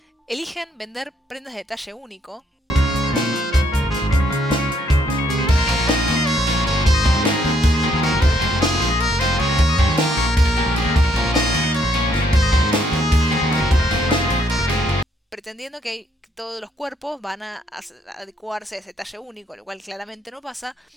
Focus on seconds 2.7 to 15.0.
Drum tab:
CC |-------|-------|x------|-------|
RD |-------|-------|-xxxxxx|xxxxxxx|
HH |xxxxxxx|xxxxxxx|-------|-------|
SD |--o---o|--o--o-|--oo-o-|--ooo-o|
BD |o---oo-|o---o--|o------|oo--o--|

CC |x------|-------|x------|-------|
RD |-xxxxxx|xxxxxxx|-xxxxxx|xxxxxxx|
HH |-------|-------|-------|-------|
SD |--oo-o-|--oo---|--o---o|--oo--o|
BD |o------|oo--o--|o------|oo--o--|

CC |x------|
RD |-xxxxxx|
HH |-------|
SD |-oo--o-|
BD |o------|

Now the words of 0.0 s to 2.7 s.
eligen vender prendas de talle único,